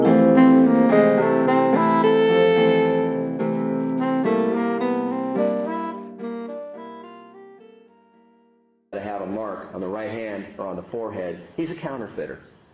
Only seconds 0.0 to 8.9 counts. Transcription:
<<
  \new Staff \with { instrumentName = "Vibraphone" } { \time 4/4 \key f \major \tempo 4 = 108 <e' g' a' c''>1 | <e' g' a' c''>1 | r1 | r1 | }
  \new Staff \with { instrumentName = "Tenor saxophone" } { \time 4/4 \key f \major r8 c'8 bes8 aes8 a8 c'8 e'8 a'8~ | a'2 r4 c'8 a8 | bes8 b8 c'8 d'8 e'8 g8 bes8 d'8 | e'8 f'8 g'8 a'8 bes'4.~ bes'16 r16 | }
  \new Staff \with { instrumentName = "Nylon-string guitar" } { \time 4/4 \key f \major << { <e a c'>4. <e a c'>4. <e a c'>4~ | <e a c'>8 <e a c'>4. <e a c'>4. <g bes e'>8~ | <g bes e'>4. <g bes e'>4. <g bes e'>8 r8 | <g bes e'>4. <g bes e'>4 <g bes e'>4. | } \\ { f,2 c2 | f,2 c2 | c2 g,2 | c2 g,2 | } >> }
  \new Staff \with { instrumentName = "Fingered electric bass" } { \clef bass \time 4/4 \key f \major f,4. c,8 c,8 c,4. | f,4. c,8 c,8 c,4. | c,4. g,8 g,8 g,4. | c,4. g,8 g,8 g,4. | }
>>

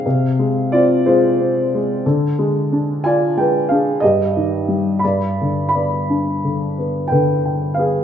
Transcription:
<<
  \new Staff \with { instrumentName = "Upright piano" } { \time 6/8 \key g \phrygian \tempo 4. = 60 <aes' f''>4 <f' d''>8 <f' c''>4 r8 | r4. <d'' aes''>8 <b' g''>8 <aes' f''>8 | <g' ees''>4. <d'' b''>4 <d'' b''>8~ | <d'' b''>4. <b' g''>4 <aes' f''>8 | }
  \new Staff \with { instrumentName = "Upright piano" } { \clef bass \time 6/8 \key g \phrygian c8 aes8 c'8 aes8 c'8 aes8 | d8 aes8 d'8 f'8 aes8 d'8 | g,8 ees8 g8 g,8 d8 b8 | d'8 d8 b8 d8 g''8 b8 | }
>>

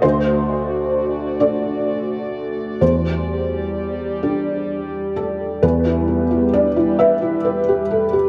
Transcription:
<<
  \new Staff \with { instrumentName = "Felt piano" } { \time 6/8 \key e \minor \tempo 4. = 43 << { c''4. d''4. | c''2~ c''8 a'8 | b'4 d''8 e''4. | } \\ { d,4. <d' a'>4. | e,4. <d' g'>4. | e,16 e'16 b16 e'16 d'16 e'16 b'16 e'16 b'16 g'16 a'16 g'16 | } >> }
  \new Staff \with { instrumentName = "Ambient pad" } { \time 6/8 \key e \minor << { d''2.~ | d''2. | b'2. | } \\ { <a fis'>2. | <g g'>2. | <g g'>2. | } >> }
>>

